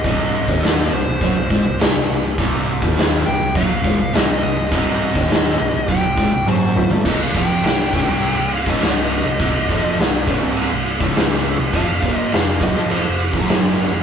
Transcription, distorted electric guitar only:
X:1
M:4/4
L:1/16
Q:1/4=103
K:Cm
V:1 name="Distorted electric guitar" clef=bass
[C,,C,]3 [E,,E,]3 C,, C,, [^F,,^F,] C,, [A,,A,] C,, [C,,C,] C,, C,,2 | [C,,C,]3 [E,,E,]3 C,, C,, [^F,,^F,] C,, [A,,A,] C,, [C,,C,] C,, C,,2 | [C,,C,]3 [E,,E,]3 C,, C,, [^F,,^F,] C,, [A,,A,] C,, [F,,F,]3 [G,,G,] | [C,,C,] C,, [F,,F,]2 C,,2 [_D,,_D,] [C,,C,]2 C,,2 [D,,D,]4 C,, |
[C,,C,] C,, [F,,F,]2 C,,2 [_D,,_D,] [C,,C,]2 C,,2 [D,,D,]4 C,, | [F,,F,] F,, [B,,B,]2 F,,2 [_G,,_G,] [F,,F,]2 F,,2 [G,,G,]4 F,, |]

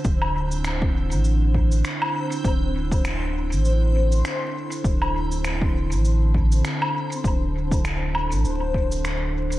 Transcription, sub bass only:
X:1
M:4/4
L:1/16
Q:"Swing 16ths" 1/4=100
K:C
V:1 name="Sub bass" clef=bass
D,,,6- D,,, A,,,4- A,,, z4 | D,,,6- D,,, A,,,4- A,,, z4 | D,,,6- D,,, A,,,4- A,,, z4 | D,,,6- D,,, A,,, D,,,8 |]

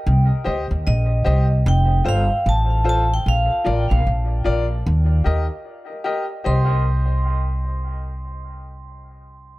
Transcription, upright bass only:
X:1
M:4/4
L:1/16
Q:"Swing 16ths" 1/4=75
K:Cdor
V:1 name="Upright bass" clef=bass
C,, z D,, E,, B,,,2 C,,2 F,,,2 G,,, z A,,,4 | B,,, z A,,, B,,, B,,,2 B,,,2 E,,2 E,, z4 z | C,,16 |]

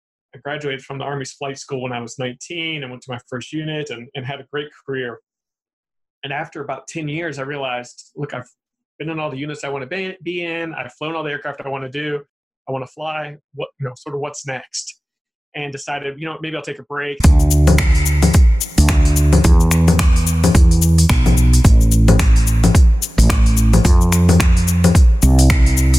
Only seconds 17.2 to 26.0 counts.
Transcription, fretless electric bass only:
X:1
M:4/4
L:1/16
Q:"Swing 16ths" 1/4=109
K:Ephr
V:1 name="Fretless electric bass" clef=bass
D,,6- D,, z4 D,,4 z | E,,6- E,, z E,,3 z B,,,3 z | A,,,6- A,,, z4 A,,,4 z | F,,6- F,, z3 C,,4- C,, z |]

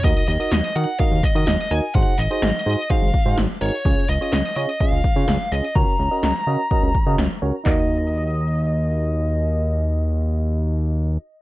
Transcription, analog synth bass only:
X:1
M:4/4
L:1/16
Q:1/4=126
K:Ebm
V:1 name="Analog synth bass" clef=bass
E,, z E,, z E,, z E, z2 E,, z E, E,, z E,, z | A,,, z A,,, z A,,, z A,, z2 A,,, z A,, A,,, z A,,, z | D,, z D,, z D,, z D, z2 D,, z D, D,, z D,, z | D,, z D,, z D,, z D, z2 D,, z D, D,, z D,, z |
E,,16- | E,,16 |]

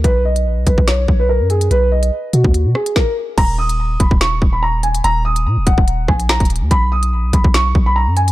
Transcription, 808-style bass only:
X:1
M:4/4
L:1/16
Q:1/4=144
K:Ebm
V:1 name="808-style bass" clef=bass
=B,,,4 _B,,, =B,,, B,,, B,,,3 B,,,3 ^F,,3 | =B,,,4 z2 =B,, ^D,,2 B,, z6 | E,,,6 E,,, E,,,3 E,,,6 | E,,,4 B,, E,,, E,,, E,,,3 B,,,3 E,,,2 E,, |
=B,,,4 _B,,, =B,,, B,,, B,,,3 B,,,3 ^F,,3 |]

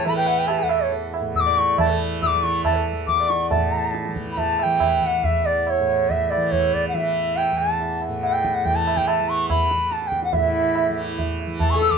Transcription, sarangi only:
X:1
M:4/4
L:1/16
Q:1/4=140
K:none
V:1 name="Sarangi"
A B3 G A4 z4 d3- | d A2 z2 d4 A2 z2 d3- | d z12 z3 | z16 |
z16 | z16 | z E6 z6 A3 |]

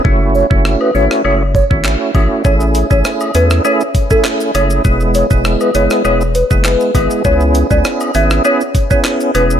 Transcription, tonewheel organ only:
X:1
M:4/4
L:1/16
Q:1/4=100
K:F#m
V:1 name="Tonewheel organ"
[A,CEF]3 [A,CEF]3 [A,CEF]2 [A,CEF] z2 [A,CEF]3 [A,CEF]2 | [A,CEG]3 [A,CEG]3 [A,CEG]2 [A,CEG] z2 [A,CEG]3 [A,CEG]2 | [G,B,EG]3 [G,B,EG]3 [G,B,EG]2 [G,B,EG] z2 [G,B,EG]3 [G,B,EG]2 | [B,CEG]3 [B,CEG]3 [B,CEG]2 [B,CEG] z2 [B,CEG]3 [B,CEG]2 |]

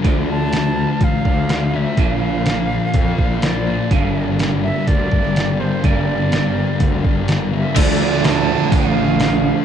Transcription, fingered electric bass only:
X:1
M:4/4
L:1/8
Q:1/4=124
K:Dm
V:1 name="Fingered electric bass" clef=bass
D,,4 A,,, D,,3 | B,,,4 F,, B,,,3 | G,,,4 D,, G,,,3 | G,,,4 D,, G,,,3 |
D,,4 A,,,4 |]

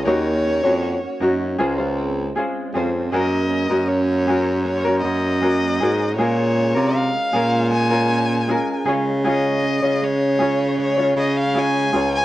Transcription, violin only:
X:1
M:4/4
L:1/16
Q:1/4=78
K:Gblyd
V:1 name="Violin"
d6 z8 z2 | e4 d4 d2 e6 | d4 f4 a6 z2 | e4 d4 d2 e f a3 a |]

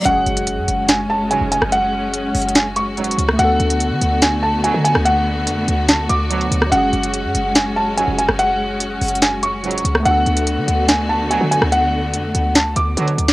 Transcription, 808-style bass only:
X:1
M:4/4
L:1/16
Q:1/4=144
K:F#m
V:1 name="808-style bass" clef=bass
F,,,2 F,,,3 F,, F,,,6- F,,, ^E,,,2 F,,,- | F,,,6 F,,,8 C,,2 | D,,2 D,,3 D, D,,6- D,, D,2 D,,- | D,,4 ^E,,2 D,,4 D,,4 D,,2 |
F,,,2 F,,,3 F,, F,,,6- F,,, ^E,,,2 F,,,- | F,,,6 F,,,8 C,,2 | D,,2 D,,3 D, D,,6- D,, D,2 D,,- | D,,4 ^E,,2 D,,4 D,,2 D,2 D,,2 |]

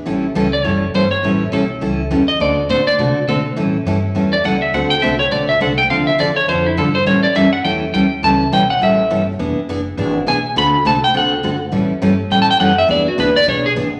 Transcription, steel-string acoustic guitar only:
X:1
M:4/4
L:1/8
Q:"Swing" 1/4=206
K:Amix
V:1 name="Steel-string acoustic guitar"
[E,G,CEA] z [E,G,CEA] z [E,G,CEA] z [E,G,CEA] z | [E,G,CEA] z [E,G,CEA] z [E,G,CEA] z [E,G,CEA] z | [D,A,=CFA] z [D,A,CFA] z [D,A,CFA] z [D,A,CFA] z | [E,G,CEA] z [E,G,CEA] z [E,G,CEA] z [E,G,CEA] z |
[D,A,=CFA] z [D,A,CFA] z [D,A,CFA] z [D,A,CFA] z | [D,=F,=CDA] z [D,F,CDA] z [D,F,CDA] z [D,F,CDA] z | [E,G,CEA] z [E,G,CEA] z [E,G,CEA] z [E,G,CEA] z | [E,G,CEA] z [E,G,CEA] z [E,G,CEA] z [E,G,CEA] z |
[E,B,D^G] z [E,B,DG] z [E,B,DG] z [E,B,DG] z | [D,A,=CFA] z [D,A,CFA] z [D,A,CFA] z [D,A,CFA] z | [E,G,CEA] z [E,G,CEA] z [E,G,CEA] z [E,G,CEA] z | [E,B,D^G] z [E,B,DG] z [E,B,DG] z [E,B,DG] z |]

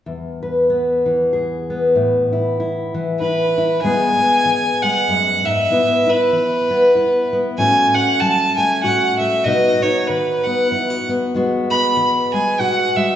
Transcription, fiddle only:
X:1
M:3/4
L:1/8
Q:"Swing" 1/4=96
K:E
V:1 name="Fiddle"
z6 | z4 B2 | g3 f2 e- | e B4 z |
g f a g f e | d c B f2 z | z b2 g f e |]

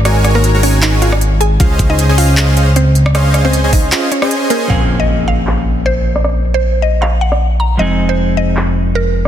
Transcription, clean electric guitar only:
X:1
M:4/4
L:1/8
Q:"Swing 16ths" 1/4=155
K:Bbm
V:1 name="Clean electric guitar"
z8 | z8 | z8 | [F,B,CDA]8- |
[F,B,CDA]8 | [F,A,CEA]8 |]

